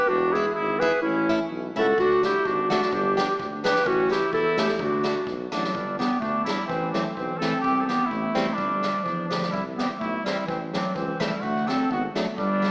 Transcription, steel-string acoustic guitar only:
0.35 0.45 G#3 medium
0.35 0.45 B3 soft
0.35 0.45 E4 medium
0.81 0.91 G#3 medium
0.81 0.91 B3 medium
0.81 0.92 E4 medium
1.29 1.39 A3 medium
1.29 1.39 C#4 medium
1.29 1.39 E4 medium
1.76 1.86 A3 medium
1.76 1.86 C#4 medium
1.76 1.86 E4 medium
2.23 2.33 A3 medium
2.23 2.33 D4 medium
2.23 2.33 F#4 medium
2.70 2.80 A3 medium
2.70 2.80 D4 medium
2.70 2.80 F#4 medium
3.17 3.27 B3 medium
3.17 3.27 D4 medium
3.17 3.27 G4 medium
3.64 3.74 B3 medium
3.64 3.74 D4 medium
3.64 3.74 G4 medium
4.09 4.20 A3 medium
4.09 4.20 C#4 medium
4.09 4.20 E4 medium
4.58 4.67 A3 medium
4.58 4.68 C#4 medium
4.58 4.67 E4 medium
5.04 5.14 A3 medium
5.04 5.14 D4 soft
5.04 5.14 F#4 medium
5.52 5.62 A3 loud
5.52 5.62 D4 medium
5.52 5.63 F#4 loud
5.99 6.09 G3 medium
5.99 6.10 B3 medium
5.99 6.10 D4 medium
6.46 6.57 G3 medium
6.46 6.57 B3 medium
6.46 6.57 D4 medium
6.94 7.05 E3 medium
6.94 7.05 A3 medium
6.94 7.05 C4 medium
7.42 7.52 E3 medium
7.42 7.52 A3 medium
7.42 7.52 C4 medium
7.89 7.99 E3 medium
7.89 7.99 G3 medium
7.89 7.99 C4 medium
8.35 8.45 E3 medium
8.35 8.46 G3 medium
8.35 8.46 C4 medium
8.83 8.93 D3 soft
8.83 8.94 G3 medium
8.83 8.93 B3 medium
9.31 9.41 D3 medium
9.31 9.41 G3 medium
9.31 9.41 B3 medium
9.80 9.89 E3 soft
9.80 9.90 G3 soft
9.80 9.90 C4 medium
10.26 10.36 E3 medium
10.26 10.36 G3 medium
10.26 10.37 C4 medium
10.74 10.84 E3 medium
10.74 10.84 A3 soft
10.74 10.84 C4 medium
11.20 11.31 E3 medium
11.20 11.31 A3 medium
11.20 11.31 C4 medium
11.67 11.78 F#3 medium
11.67 11.78 A3 soft
11.67 11.78 D4 medium
12.15 12.26 F#3 medium
12.15 12.26 A3 medium
12.15 12.26 D4 medium
12.62 12.70 G3 medium
12.62 12.70 B3 soft
12.62 12.70 D4 soft

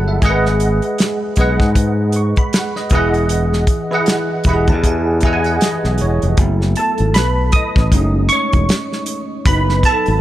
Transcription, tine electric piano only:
0.00 0.24 F#3 medium
0.00 0.24 E4 medium
0.00 0.23 G#4 medium
0.00 0.24 A4 medium
0.00 0.24 D#5 medium
0.00 0.24 F#5 medium
0.00 0.24 A5 medium
0.00 0.24 B5 medium
0.08 0.43 E5 medium
0.22 1.21 G#3 medium
0.22 1.22 G#4 medium
0.22 0.30 A#4 medium
0.22 1.23 D#5 medium
0.22 1.23 F#5 loud
0.30 1.25 B4 medium
1.37 2.68 G#3 medium
1.37 2.68 G#4 medium
1.37 2.69 B4 medium
1.37 2.16 D#5 medium
1.37 2.16 F#5 medium
2.16 2.36 C#6 medium
2.38 2.53 B5 medium
2.55 2.75 F#5 medium
2.76 2.93 D#5 medium
2.92 3.72 E3 loud
2.92 3.73 E4 medium
2.92 3.73 G#4 medium
2.92 3.74 D#5 medium
2.92 3.74 F#5 medium
3.91 4.37 E3 medium
3.91 4.38 E4 medium
3.91 4.38 G#4 medium
3.91 4.39 D#5 medium
3.91 4.39 F#5 medium
4.45 5.11 E3 medium
4.45 5.12 E4 medium
4.45 4.54 G4 medium
4.45 5.13 D#5 medium
4.45 5.13 F#5 medium
4.45 4.67 B5 medium
4.54 5.16 G#4 medium
4.69 4.84 A5 medium
4.86 5.21 G#5 medium
5.23 6.22 E3 medium
5.23 6.22 E4 medium
5.23 6.23 G#4 medium
5.23 5.62 D#5 medium
5.23 5.32 F#5 medium
5.23 5.32 G#5 medium
5.33 6.27 G#5 medium
5.46 5.61 F#5 medium
5.63 5.98 D#5 medium
6.01 6.36 C#5 medium
6.40 7.50 F#3 medium
6.40 7.50 A3 medium
6.40 7.50 B3 soft
6.40 7.50 E4 medium
6.77 7.13 A4 medium
6.77 7.16 A5 medium
7.14 7.52 B4 medium
7.14 7.54 B5 loud
7.53 8.27 D#5 medium
7.53 8.32 D#6 loud
7.93 9.42 G#3 medium
7.93 9.42 A3 medium
7.93 9.43 C#4 medium
7.93 9.43 D#4 medium
8.29 9.04 C#5 medium
8.29 9.02 C#6 medium
9.47 9.99 F#3 medium
9.47 9.99 B3 medium
9.47 10.00 D#4 medium
9.47 9.83 B4 medium
9.47 9.85 B5 loud
9.85 10.20 A4 medium
9.85 10.20 A5 loud

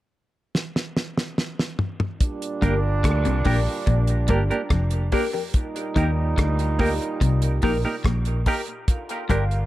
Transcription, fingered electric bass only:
2.63 3.02 G1 medium
3.05 3.24 D2 medium
3.27 3.46 C2 medium
3.46 3.66 A#1 medium
3.88 4.27 A#1 medium
4.30 4.50 G1 medium
4.71 5.11 F1 medium
5.97 6.36 D#2 medium
6.39 6.98 D2 medium
7.22 7.61 C2 medium
7.64 7.83 A#1 medium
8.05 8.45 A#1 medium
9.30 9.66 G1 medium

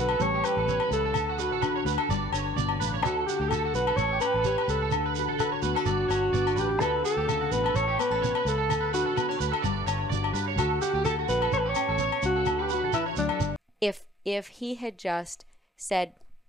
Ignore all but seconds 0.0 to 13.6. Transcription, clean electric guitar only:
0.10 0.32 A4 medium
0.34 0.56 G4 medium
0.58 0.67 A4 medium
0.69 0.80 C#5 medium
0.81 1.03 B4 medium
1.05 1.27 A4 medium
1.29 1.38 F#4 medium
1.40 1.51 B4 medium
1.52 1.62 A4 medium
1.62 1.74 B4 medium
1.76 1.85 C#5 medium
1.86 1.98 B4 medium
1.99 2.08 A4 medium
2.10 2.32 D5 medium
2.33 2.55 C#5 medium
2.57 2.79 D5 medium
2.80 2.92 B4 medium
2.94 3.03 C#5 medium
3.04 3.26 A4 medium
3.29 3.40 F#4 medium
3.41 3.51 G4 medium
3.53 3.64 A4 medium
3.65 3.86 F#4 medium
3.88 4.10 A4 medium
4.12 4.34 G4 medium
4.36 4.45 A4 medium
4.46 4.58 C#5 medium
4.59 4.81 B4 medium
4.82 5.04 A4 medium
5.06 5.14 B4 medium
5.16 5.28 B4 medium
5.29 5.39 A4 medium
5.39 5.51 B4 medium
5.52 5.62 C#5 medium
5.63 5.75 B4 medium
5.75 5.85 A4 medium
5.86 6.08 D5 medium
6.08 6.31 C#5 medium
6.33 6.55 D5 medium
6.56 6.69 B4 medium
6.69 muted clean electric guitar stroke medium
6.81 7.03 A4 medium
7.04 7.16 F#4 medium
7.17 7.27 G4 medium
7.28 7.40 A4 medium
7.41 7.63 F#4 medium
7.64 7.86 A4 medium
7.88 8.10 G4 medium
8.11 8.21 A4 medium
8.22 8.34 C#5 medium
8.35 8.57 B4 medium
8.58 8.81 A4 medium
8.80 8.91 B4 medium
8.93 9.05 B4 medium
9.06 9.16 A4 medium
9.16 9.28 B4 medium
9.29 9.38 C#5 medium
9.39 9.51 B4 medium
9.52 9.62 A4 medium
9.62 9.85 D5 medium
9.86 10.09 C#5 medium
10.09 10.32 D5 medium
10.33 10.46 B4 medium
10.48 10.57 C#5 medium
10.58 10.80 A4 medium
10.81 10.93 F#4 medium
10.94 11.04 G4 medium
11.05 11.17 A4 medium
11.19 11.41 F#4 medium
11.42 11.64 A4 medium
11.66 11.87 G4 medium
11.89 11.99 A4 medium
12.00 12.12 C#5 medium
12.36 12.58 A4 medium
12.59 12.69 B4 medium
12.70 12.82 B4 medium
12.84 12.93 A4 medium
12.94 13.06 B4 medium
13.06 13.16 C#5 medium
13.29 13.39 A4 medium
13.39 muted clean electric guitar stroke medium

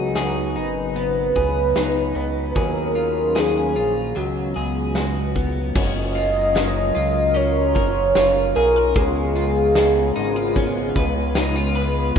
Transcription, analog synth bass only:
0.00 0.58 C#2 loud
0.56 1.32 G#1 medium
1.36 1.74 C#2 medium
1.76 2.14 C#2 medium
2.16 2.54 C#2 medium
2.56 3.78 D#2 loud
3.76 4.14 A#1 medium
4.17 4.54 C#2 loud
4.57 5.72 C#2 medium
5.76 6.92 F#1 loud
6.96 7.77 C#2 medium
7.76 8.14 F#1 medium
8.16 8.54 F#1 medium
8.57 8.94 B1 medium
8.96 10.12 C#2 loud
10.17 10.92 G#1 medium
10.96 12.12 C#2 loud

